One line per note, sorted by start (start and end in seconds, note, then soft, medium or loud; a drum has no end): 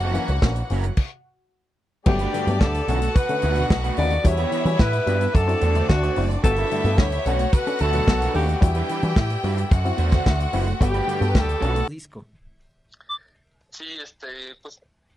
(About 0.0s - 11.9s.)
0.00 0.17 F#1 loud
0.00 0.96 E3 medium
0.00 0.96 A#3 medium
0.00 0.96 C#4 medium
0.00 0.94 F#4 medium
0.00 0.95 F#4 loud
0.00 0.18 A#4 medium
0.00 0.95 F#5 loud
0.00 closed hi-hat soft
0.05 0.16 F#3 medium
0.05 0.16 C#4 medium
0.05 0.17 E4 medium
0.14 0.28 E3 medium
0.14 0.31 F#3 medium
0.14 0.28 A#3 medium
0.14 0.28 C#4 loud
0.14 0.32 C#4 medium
0.14 closed hi-hat medium
0.18 0.32 E4 medium
0.18 0.31 A#4 medium
0.28 0.38 C#2 medium
0.28 0.34 A#3 soft
0.28 0.34 C#4 soft
0.28 muted clean electric guitar stroke soft
0.28 closed hi-hat soft
0.42 0.61 A#1 medium
0.42 0.56 A#3 medium
0.42 0.56 C#4 medium
0.42 kick loud
0.42 snare loud
0.56 muted clean electric guitar stroke soft
0.56 closed hi-hat medium
0.70 0.89 F#1 medium
0.70 0.90 F#3 medium
0.70 0.83 A#3 medium
0.70 0.83 C#4 medium
0.70 0.86 C#4 medium
0.70 0.86 E4 loud
0.70 0.86 A#4 medium
0.70 open hi-hat medium
0.84 muted clean electric guitar stroke medium
0.84 closed hi-hat medium
0.97 kick loud
0.97 crash medium
2.05 2.26 G1 loud
2.05 2.19 F#3 loud
2.05 2.87 G3 medium
2.05 4.23 A3 medium
2.05 2.20 A3 medium
2.05 5.30 B3 medium
2.05 2.20 B3 loud
2.05 2.87 D4 medium
2.05 2.87 G4 medium
2.05 2.61 G4 medium
2.05 2.86 D5 loud
2.05 muted clean electric guitar stroke soft
2.05 kick loud
2.05 crash loud
2.19 2.33 A3 medium
2.19 2.33 D4 medium
2.19 2.34 F#4 medium
2.19 2.35 B4 medium
2.19 closed hi-hat soft
2.33 2.47 G2 medium
2.33 2.47 D3 medium
2.33 2.49 A3 medium
2.33 2.47 D4 medium
2.33 2.47 F#4 medium
2.33 2.46 B4 medium
2.33 closed hi-hat medium
2.47 2.62 G2 loud
2.47 2.61 F#3 medium
2.47 2.61 A3 medium
2.47 2.61 B3 medium
2.47 muted clean electric guitar stroke soft
2.47 closed hi-hat soft
2.59 2.80 D2 loud
2.59 2.75 G2 medium
2.59 2.75 D3 medium
2.59 3.17 A4 medium
2.59 kick loud
2.59 snare loud
2.75 muted clean electric guitar stroke soft
2.75 closed hi-hat medium
2.87 3.07 B1 loud
2.87 3.02 D3 medium
2.87 4.23 D3 medium
2.87 3.08 A3 medium
2.87 3.01 A3 medium
2.87 3.01 C#4 medium
2.87 3.01 D4 medium
2.87 4.22 F#4 medium
2.87 4.24 F#4 medium
2.87 3.01 F#4 loud
2.87 2.99 B4 medium
2.87 4.22 F#5 loud
2.87 closed hi-hat medium
3.01 3.08 A3 soft
3.01 3.08 C#4 soft
3.01 muted clean electric guitar stroke soft
3.01 closed hi-hat medium
3.15 3.70 B4 loud
3.15 muted clean electric guitar stroke soft
3.15 kick loud
3.15 closed hi-hat medium
3.28 3.42 D3 medium
3.28 3.42 A3 medium
3.28 3.43 C#4 medium
3.28 muted clean electric guitar stroke soft
3.28 closed hi-hat medium
3.42 3.62 D2 medium
3.42 3.57 A3 medium
3.42 3.55 D4 medium
3.42 3.55 F#4 loud
3.42 3.54 B4 medium
3.42 closed hi-hat medium
3.55 3.70 B2 medium
3.55 3.69 A3 medium
3.55 3.69 D4 medium
3.55 3.70 F#4 medium
3.55 3.70 B4 medium
3.55 closed hi-hat medium
3.70 3.90 B1 loud
3.70 3.84 B2 medium
3.70 muted clean electric guitar stroke soft
3.70 kick loud
3.70 snare loud
3.83 3.96 A3 medium
3.83 3.97 D4 medium
3.83 3.97 F#4 medium
3.83 3.98 B4 medium
3.83 closed hi-hat medium
3.97 4.17 D#2 loud
3.97 4.11 D3 medium
3.97 4.13 A3 medium
3.97 4.10 A3 medium
3.97 4.10 C#4 medium
3.97 4.11 D4 medium
3.97 4.10 F#4 medium
3.97 4.09 B4 medium
3.97 4.28 D5 loud
3.97 open hi-hat medium
4.10 4.17 A3 soft
4.10 4.17 C#4 soft
4.10 muted clean electric guitar stroke soft
4.10 closed hi-hat soft
4.24 4.44 E2 loud
4.24 6.41 D3 medium
4.24 5.33 G3 medium
4.24 4.38 G3 loud
4.24 4.38 D4 medium
4.24 5.33 E4 medium
4.24 5.32 E4 loud
4.24 4.38 F#4 loud
4.24 4.82 C#5 loud
4.24 5.31 E5 loud
4.24 muted clean electric guitar stroke medium
4.24 kick loud
4.24 closed hi-hat medium
4.37 4.50 B3 medium
4.37 4.51 D4 medium
4.37 4.52 G4 medium
4.37 4.53 B4 medium
4.37 closed hi-hat soft
4.51 4.65 E3 medium
4.51 4.67 B3 medium
4.51 4.66 D4 medium
4.51 4.65 G4 medium
4.51 4.65 B4 medium
4.51 closed hi-hat medium
4.65 4.75 E3 loud
4.65 4.79 G3 medium
4.65 4.79 D4 medium
4.65 4.79 F#4 medium
4.65 muted clean electric guitar stroke medium
4.65 closed hi-hat soft
4.79 4.99 A2 loud
4.79 4.92 E3 medium
4.79 5.36 B4 loud
4.79 kick loud
4.79 snare loud
4.93 muted clean electric guitar stroke soft
4.93 closed hi-hat medium
5.06 5.26 G2 loud
5.06 5.20 G3 medium
5.06 5.26 B3 medium
5.06 5.19 D4 medium
5.06 5.21 D4 loud
5.06 5.19 F#4 medium
5.06 5.21 G4 loud
5.06 5.20 B4 loud
5.06 closed hi-hat medium
5.20 5.26 D4 soft
5.20 5.26 F#4 soft
5.20 muted clean electric guitar stroke medium
5.20 closed hi-hat medium
5.34 5.54 F#2 loud
5.34 7.24 A3 medium
5.34 6.42 C4 medium
5.34 6.41 D4 medium
5.34 6.42 F#4 medium
5.34 5.88 A4 loud
5.34 6.41 D5 loud
5.34 muted clean electric guitar stroke soft
5.34 kick loud
5.34 closed hi-hat medium
5.47 5.61 C4 medium
5.47 5.61 E4 medium
5.47 5.61 F#4 medium
5.47 muted clean electric guitar stroke medium
5.47 closed hi-hat medium
5.61 5.81 E2 loud
5.61 5.77 A3 medium
5.61 5.76 D4 medium
5.61 5.75 F#4 loud
5.61 5.75 C5 loud
5.61 closed hi-hat medium
5.75 5.88 D3 medium
5.75 5.88 A3 medium
5.75 5.89 D4 medium
5.75 5.89 F#4 medium
5.75 5.89 C5 medium
5.75 closed hi-hat medium
5.88 6.09 D2 loud
5.88 6.02 D3 medium
5.88 6.02 A3 medium
5.88 6.27 F#4 loud
5.88 muted clean electric guitar stroke soft
5.88 kick loud
5.88 snare loud
6.03 6.14 A3 medium
6.03 6.15 D4 medium
6.03 6.15 F#4 medium
6.03 6.16 C5 medium
6.03 closed hi-hat medium
6.16 6.36 F#1 medium
6.16 6.31 A3 medium
6.16 6.30 C4 medium
6.16 6.31 D4 medium
6.16 6.30 E4 medium
6.16 6.30 F#4 medium
6.16 6.30 F#4 loud
6.16 6.29 C5 medium
6.16 open hi-hat medium
6.30 6.36 E4 soft
6.30 6.36 F#4 soft
6.30 muted clean electric guitar stroke medium
6.30 closed hi-hat soft
6.43 6.63 G1 loud
6.43 9.68 B3 medium
6.43 6.57 B3 loud
6.43 7.23 E4 medium
6.43 7.25 F#4 medium
6.43 6.57 F#4 loud
6.43 7.25 G4 medium
6.43 6.99 A4 loud
6.43 6.57 A4 loud
6.43 7.24 E5 loud
6.43 muted clean electric guitar stroke soft
6.43 kick loud
6.43 closed hi-hat medium
6.56 6.71 A3 medium
6.56 6.71 D4 medium
6.56 6.73 F#4 medium
6.56 6.72 B4 medium
6.56 closed hi-hat soft
6.71 6.84 G2 medium
6.71 6.84 D3 medium
6.71 6.87 A3 medium
6.71 6.86 D4 medium
6.71 6.85 F#4 medium
6.71 6.84 B4 medium
6.71 closed hi-hat medium
6.84 6.98 G2 loud
6.84 6.98 B3 medium
6.84 6.98 F#4 medium
6.84 6.98 A4 medium
6.84 muted clean electric guitar stroke soft
6.84 closed hi-hat soft
6.98 7.17 D2 loud
6.98 7.12 G2 medium
6.98 7.12 D3 medium
6.98 7.54 C#5 loud
6.98 kick loud
6.98 snare loud
7.12 muted clean electric guitar stroke soft
7.12 closed hi-hat medium
7.26 7.45 B1 medium
7.26 10.77 D3 medium
7.26 7.45 A3 medium
7.26 8.61 A3 medium
7.26 7.39 C#4 medium
7.26 7.39 D4 medium
7.26 7.41 D4 loud
7.26 8.59 F#4 medium
7.26 8.61 F#4 medium
7.26 7.40 F#4 loud
7.26 7.39 A4 medium
7.26 7.40 B4 loud
7.26 8.59 F#5 loud
7.26 closed hi-hat medium
7.39 7.45 D4 soft
7.39 7.45 A4 soft
7.39 muted clean electric guitar stroke soft
7.39 closed hi-hat medium
7.53 7.82 B4 loud
7.53 muted clean electric guitar stroke soft
7.53 kick loud
7.53 closed hi-hat medium
7.67 7.80 C#4 medium
7.67 7.80 D4 medium
7.67 7.80 A4 medium
7.67 muted clean electric guitar stroke medium
7.67 closed hi-hat medium
7.79 8.00 D2 medium
7.79 7.95 A3 medium
7.79 7.95 D4 loud
7.79 7.94 F#4 loud
7.79 8.34 A4 loud
7.79 closed hi-hat medium
7.83 7.93 B4 loud
7.93 8.06 B2 medium
7.93 8.06 F#3 medium
7.93 8.06 A3 medium
7.93 8.07 D4 medium
7.93 8.07 F#4 medium
7.93 8.08 B4 medium
7.93 closed hi-hat medium
8.07 8.27 B1 loud
8.07 8.20 B2 medium
8.07 8.20 F#3 medium
8.07 muted clean electric guitar stroke soft
8.07 kick loud
8.07 snare loud
8.21 8.33 A3 medium
8.21 8.34 D4 medium
8.21 8.34 F#4 medium
8.21 8.35 B4 medium
8.21 closed hi-hat medium
8.34 8.54 D#2 medium
8.34 8.50 A3 medium
8.34 8.47 C#4 medium
8.34 8.47 D4 medium
8.34 8.50 D4 medium
8.34 8.48 F#4 medium
8.34 8.86 G4 medium
8.34 8.46 A4 medium
8.34 8.48 B4 medium
8.34 open hi-hat medium
8.49 muted clean electric guitar stroke soft
8.49 closed hi-hat soft
8.61 8.81 E2 loud
8.61 8.74 G3 loud
8.61 9.70 G3 medium
8.61 8.75 D4 loud
8.61 9.70 E4 medium
8.61 8.75 F#4 loud
8.61 9.68 G4 loud
8.61 9.68 G5 loud
8.61 muted clean electric guitar stroke soft
8.61 kick loud
8.61 closed hi-hat medium
8.75 8.89 G3 medium
8.75 8.89 D4 medium
8.75 8.90 E4 medium
8.75 8.91 B4 medium
8.75 closed hi-hat soft
8.89 9.02 E3 medium
8.89 9.05 G3 medium
8.89 9.03 D4 medium
8.89 9.03 E4 medium
8.89 9.02 B4 medium
8.89 closed hi-hat medium
9.03 9.13 E3 loud
9.03 9.16 G3 medium
9.03 9.16 D4 medium
9.03 9.16 F#4 medium
9.03 muted clean electric guitar stroke soft
9.03 closed hi-hat soft
9.16 9.35 A2 medium
9.16 9.30 E3 medium
9.16 kick loud
9.16 snare loud
9.30 muted clean electric guitar stroke soft
9.30 closed hi-hat medium
9.44 9.63 G2 medium
9.44 9.57 G3 medium
9.44 9.63 G3 medium
9.44 9.57 D4 medium
9.44 9.57 E4 medium
9.44 9.57 F#4 medium
9.44 9.56 B4 medium
9.44 open hi-hat medium
9.57 9.63 D4 soft
9.57 9.63 F#4 soft
9.57 muted clean electric guitar stroke soft
9.57 closed hi-hat medium
9.70 9.90 F#2 loud
9.70 11.88 A3 medium
9.70 10.79 C4 medium
9.70 10.78 F#4 medium
9.70 10.79 F#4 medium
9.70 10.78 F#5 loud
9.70 muted clean electric guitar stroke medium
9.70 kick loud
9.70 closed hi-hat medium
9.84 9.98 C4 medium
9.84 9.98 E4 medium
9.84 9.98 F#4 medium
9.84 muted clean electric guitar stroke medium
9.84 closed hi-hat soft
9.97 10.18 E2 medium
9.97 10.12 A3 medium
9.97 10.12 D4 medium
9.97 10.11 F#4 medium
9.97 10.10 C5 medium
9.97 closed hi-hat medium
10.11 10.25 D3 medium
10.11 10.25 A3 medium
10.11 10.26 A3 medium
10.11 10.25 D4 soft
10.11 10.26 F#4 medium
10.11 10.26 C5 medium
10.11 kick loud
10.11 snare soft
10.11 closed hi-hat medium
10.26 10.45 D2 loud
10.26 10.39 D3 medium
10.26 10.39 A3 medium
10.26 muted clean electric guitar stroke soft
10.26 kick loud
10.26 snare loud
10.40 muted clean electric guitar stroke soft
10.40 closed hi-hat soft
10.53 10.72 F#1 medium
10.53 10.73 A3 medium
10.53 10.66 C4 medium
10.53 10.67 D4 medium
10.53 10.65 E4 medium
10.53 10.66 F#4 medium
10.53 10.67 F#4 medium
10.53 10.66 C5 medium
10.53 open hi-hat medium
10.67 10.72 E4 soft
10.67 10.72 F#4 soft
10.67 muted clean electric guitar stroke soft
10.67 closed hi-hat soft
10.79 11.00 G1 loud
10.79 11.62 G3 medium
10.79 10.94 B3 loud
10.79 11.62 B3 medium
10.79 10.94 F#4 medium
10.79 11.60 G4 medium
10.79 11.62 G4 medium
10.79 11.31 G4 loud
10.79 10.94 A4 loud
10.79 11.60 G5 loud
10.79 muted clean electric guitar stroke soft
10.79 kick loud
10.79 closed hi-hat medium
10.94 11.06 A3 medium
10.94 11.06 D4 medium
10.94 11.07 F#4 medium
10.94 11.08 B4 medium
10.94 closed hi-hat soft
11.07 11.21 G2 medium
11.07 11.21 D3 medium
11.07 11.23 A3 medium
11.07 11.20 D4 medium
11.07 11.20 F#4 medium
11.07 11.19 B4 medium
11.07 closed hi-hat medium
11.20 11.35 G2 loud
11.20 11.34 B3 medium
11.20 11.35 F#4 medium
11.20 11.35 A4 medium
11.20 muted clean electric guitar stroke soft
11.20 closed hi-hat soft
11.29 11.40 B4 medium
11.35 11.54 D2 loud
11.35 11.48 G2 medium
11.35 11.48 D3 medium
11.35 kick loud
11.35 snare loud
11.39 11.88 A4 loud
11.48 muted clean electric guitar stroke soft
11.48 closed hi-hat soft
11.60 11.81 B1 medium
11.60 11.88 D3 medium
11.60 11.81 A3 medium
11.60 11.88 B3 medium
11.60 11.75 C#4 medium
11.60 11.75 D4 loud
11.60 11.75 D4 medium
11.60 11.75 F#4 loud
11.60 11.88 F#4 medium
11.60 11.75 A4 medium
11.60 11.74 B4 loud
11.60 11.88 F#5 loud
11.60 closed hi-hat medium
11.75 11.82 D4 soft
11.75 11.82 A4 soft
11.75 muted clean electric guitar stroke soft
11.75 closed hi-hat medium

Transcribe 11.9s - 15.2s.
disco. Sí, este, pues